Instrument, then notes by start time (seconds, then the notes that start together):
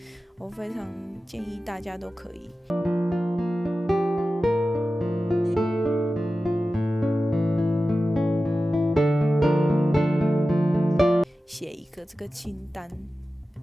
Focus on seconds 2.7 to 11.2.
nylon-string guitar
Already playing: F3 A#3 D4 F4 D5
2.85 F3
3.12 F4
3.38 A#3
3.65 D4
3.89 F3 G4
4.18 F4
4.44 A2 A#4
4.75 D4
5.01 F3
5.31 F4
5.57 A3 A4
5.86 D4
6.16 F3
6.45 F4
6.74 A2
7.02 C#4
7.33 E3
7.58 E4
7.89 A3
8.16 C#4
8.45 E3
8.73 E4
8.96 D3 D4 A4
9.21 A3
9.42 F3 D4 A#4
9.70 A3
9.94 F3 D4 A4
10.21 A3
10.49 F3
10.74 A3
10.99 F3 F4 D5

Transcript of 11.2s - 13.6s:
写一个这个清单，